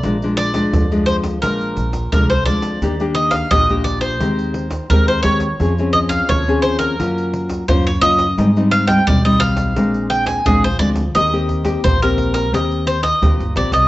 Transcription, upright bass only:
X:1
M:4/4
L:1/16
Q:1/4=86
K:Eb
V:1 name="Upright bass" clef=bass
B,,,4 F,,4 B,,,2 B,,,2 C,,2 D,,2 | E,,4 B,,,4 E,,4 E,,2 E,,2 | F,,4 E,,4 _G,,4 G,,2 G,,2 | A,,4 _C,,4 B,,,4 B,,,2 D,,2 |
E,,4 B,,,4 E,,4 E,, G,,, B,,, C,, |]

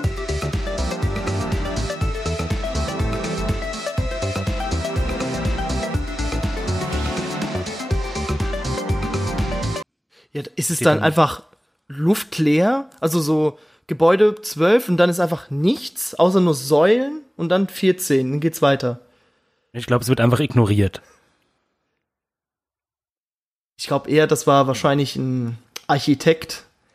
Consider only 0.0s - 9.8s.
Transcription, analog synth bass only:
X:1
M:4/4
L:1/16
Q:"Swing 16ths" 1/4=122
K:Gdor
V:1 name="Analog synth bass" clef=bass
G,,, z D,, D,, z2 C,, z G,,, z G,, F,,, F,,, z A,,, z | A,,, z E,, E,, z2 D,, z A,, z2 G,,, G,,, z3 | C,, z G,, G,, z2 E,, z C,, z C, B,,, B,,, z C,, z | D,, z A,,, A,,, z2 ^F,, z D,,, z4 F,, z2 |
G,,, z D,, D,, z2 C,, z G,,, z G,, F,,, F,,, z A,,, z |]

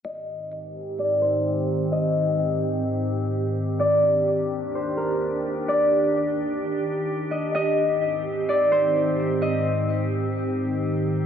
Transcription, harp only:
X:1
M:4/4
L:1/8
Q:1/4=128
K:Ablyd
V:1 name="Harp"
e4 d c z2 | e8 | d4 c B z2 | d6- d e |
e4 d c z2 | e8 |]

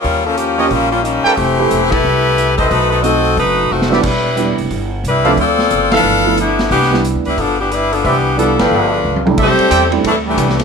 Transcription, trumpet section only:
X:1
M:4/4
L:1/8
Q:"Swing" 1/4=180
K:C
V:1 name="Trumpet section"
z3 [FG_d_e] z3 [GABg] | z6 z [ABc_e]- | [ABc_e]2 z4 z [GBd=e] | z6 z [Acdf] |
z3 [ABef] z4 | z8 | [Bcde] z2 [ABfg]3 z2 | [Acde] z [Acdg] z4 z |]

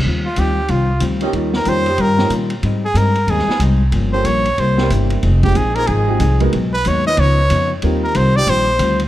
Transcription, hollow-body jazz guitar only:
X:1
M:4/4
L:1/8
Q:"Swing" 1/4=185
K:Eb
V:1 name="Hollow-body jazz guitar"
[E,G,CF] z [E,G,CF] z [E,G,CF] z [E,G,CF] z | [E,G,_DF] z [E,G,DF] z [E,G,DF] z [E,G,DF] z | [A,,G,CE] z [A,,G,CE] z [A,,G,CE] z [A,,G,CE] z | [G,,F,B,_D] z [G,,F,B,D] z [C,G,B,=E] z [C,G,B,E] z |
[F,CEA] z [F,CEA] z [F,CEA] z [F,CEA] z | [A,,_G,_CE] z [A,,G,CE] z [_D,F,CE] z [D,F,CE] z | [E,G,CF] z [E,G,CF] z [E,G,CF] z [E,G,CF] z |]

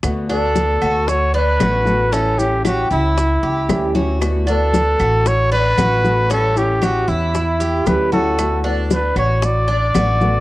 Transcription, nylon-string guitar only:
X:1
M:4/4
L:1/8
Q:1/4=115
K:D
V:1 name="Nylon-string guitar"
[D,A,B,F] [A,B,F]3 z2 [D,A,B,F] [A,B,F] | [E,G,CE] [G,CE]3 z2 [E,G,CE] [G,CE] | [D,A,B,F] [A,B,F]3 z2 [D,A,B,F] [A,B,F] | [E,G,CE] [G,CE]3 z2 [E,G,CE] [G,CE] |
[D,A,B,F] [A,B,F]3 z2 [D,A,B,F] [A,B,F] |]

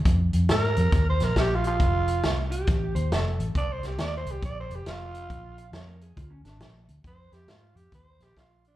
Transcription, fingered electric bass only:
X:1
M:4/4
L:1/8
Q:"Swing" 1/4=137
K:Bb
V:1 name="Fingered electric bass" clef=bass
F,, F,, _A,, F,, E,, B,,, B,,,2 | F,,,2 C,,2 A,,, E,, F,,, A,,, | C,, C,, E,, C,, B,,, F,,, F,,,2 | B,,,2 F,,2 D,, _A,,, B,,, D,, |
F,, F,, _A,, F,, E,, B,,, B,,,2 |]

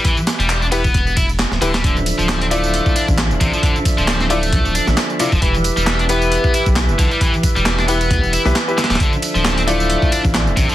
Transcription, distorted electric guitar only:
X:1
M:4/4
L:1/16
Q:"Swing 16ths" 1/4=134
K:Ddor
V:1 name="Distorted electric guitar" clef=bass
E, z2 G,2 D B,4 E z3 D, G, | D, z2 F,2 C A,4 D z3 C, F, | D, z2 F,2 C A,4 D z3 C, F, | E, z2 G,2 D B,4 E z3 D, G, |
E, z2 G,2 D B,4 E z3 D, G, | D, z2 F,2 C A,4 D z3 C, F, |]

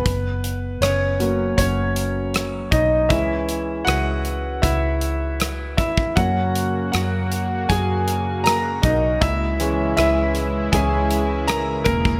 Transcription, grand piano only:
X:1
M:4/4
L:1/8
Q:1/4=79
K:F#mix
V:1 name="Grand piano"
[B,B]2 [Cc]2 [Cc]3 [Dd] | [Ee]2 [Ff]2 [Ee]3 [Ee] | [Ff]2 [Ff]2 [Gg]2 [Aa] [Dd] | [Ee]2 [Ee]2 [Gg]2 [Aa] [A,A] |]
V:2 name="Grand piano" clef=bass
z3 [F,A,C]4- [F,A,C] | [E,G,C]3 z4 z | [F,A,C]8 | z [E,G,C]3 [E,G,C] z3 |]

